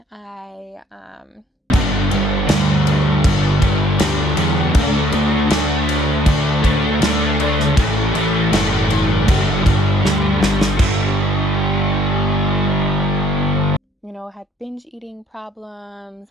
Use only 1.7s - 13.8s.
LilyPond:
<<
  \new Staff \with { instrumentName = "Distorted electric guitar" } { \clef bass \time 4/4 \key d \mixolydian \tempo 4 = 80 <g, d g>8 <d g>8 <g, d g>4. <d g>8 <g, d g>8 <d g>8 | <d a d'>8 <a d'>8 <d a d'>4. <a d'>8 <d a d'>8 <a d'>8 | <a, e a>8 <e a>8 <a, e a>4 <g, d g>8 <d g>8 <g, d g>8 <d g>8 | <g, d g>1 | }
  \new Staff \with { instrumentName = "Picked electric bass" } { \clef bass \time 4/4 \key d \mixolydian g,,8 g,,8 d,4 g,,8 g,,8 d,8 e,8 | d,8 d,8 d,4 d,4 d,4 | a,,8 a,,8 fis,,4 g,,8 g,,8 d,8 g,,8 | g,,1 | }
  \new DrumStaff \with { instrumentName = "Drums" } \drummode { \time 4/4 <cymc bd>8 cymc8 <cymc sn>8 cymc8 <cymc bd>8 <cymc bd>8 <cymc sn>8 cymc8 | <cymc bd>8 cymc8 <cymc sn>8 cymc8 <cymc bd>8 <cymc bd>8 <cymc sn>8 cymc16 sn16 | <cymc bd>8 cymc8 <cymc sn>8 cymc8 <cymc bd>8 <cymc bd>8 sn8 sn16 sn16 | <cymc bd>4 r4 r4 r4 | }
>>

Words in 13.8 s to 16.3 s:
you know, had binge eating problems.